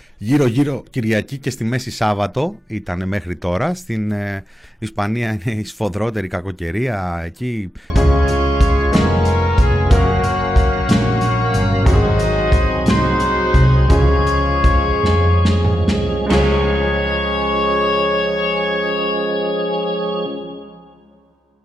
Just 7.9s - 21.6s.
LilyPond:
<<
  \new Staff \with { instrumentName = "Horn section" } { \time 6/8 \key des \major \tempo 4. = 56 << { des''4. bes'4 aes'8 | ges'4. ges'4 r8 | ees''4. c''4 c''8 | des''2~ des''8 r8 |
des''2.~ | des''2. | } \\ { <f' aes'>4. des'4. | <bes des'>4. <bes des'>4. | <ges' c''>4. <ees' ges'>4. | <f' aes'>2~ <f' aes'>8 r8 |
r2. | r2. | } >> }
  \new Staff \with { instrumentName = "Grand piano" } { \time 6/8 \key des \major <aes des' f' aes'>4. <aes ces' des' f' aes'>4. | <bes des' ges' bes' f''>2. | <aes c' ees' ges' g' aes'>2. | <aes des' f' aes'>2. |
<aes des' f' aes'>2.~ | <aes des' f' aes'>2. | }
  \new Staff \with { instrumentName = "Grand piano" } { \clef bass \time 6/8 \key des \major des4. r4. | r2. | aes,4. r4. | des4. r4. |
des,2.~ | des,2. | }
  \new Staff \with { instrumentName = "Tonewheel organ" } { \time 6/8 \key des \major <aes des' fes' f' des''>4. <aes ces' des' ees' f'>4. | <ges des' aes' bes' f''>2. | <ges c' ees' aes'>2. | <ees f aes des' aes'>2. |
<f aes des' aes'>2.~ | <f aes des' aes'>2. | }
  \new Staff \with { instrumentName = "Fingered electric bass" } { \clef bass \time 6/8 \key des \major des,4. f,,4 f,,8 | ges,,4. bes,,4 g,,8 | aes,,4. c,4 c,8 | des,4. f,4 c,8 |
des,2.~ | des,2. | }
  \new DrumStaff \with { instrumentName = "Drums" } \drummode { \time 6/8 <hh bd>8 hh8 <hh bd>8 <hh sn>8 hh8 <hh bd>8 | <hh bd>8 hh8 <hh bd>8 <hh sn>8 hh8 hh8 | <hh bd>8 hh8 <hh bd>8 <hh sn>8 hh8 <hh bd>8 | <hh bd>8 hh8 <hh bd>8 sn8 sn16 toml16 sn8 |
<cymc sn>4. r4. | r4. r4. | }
>>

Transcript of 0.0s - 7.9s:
γύρω-γύρω Κυριακή και στη μέση Σάββατο ήταν μέχρι τώρα. Στην ε, Ισπανία είναι η σφοδρότερη κακοκαιρία. Εκεί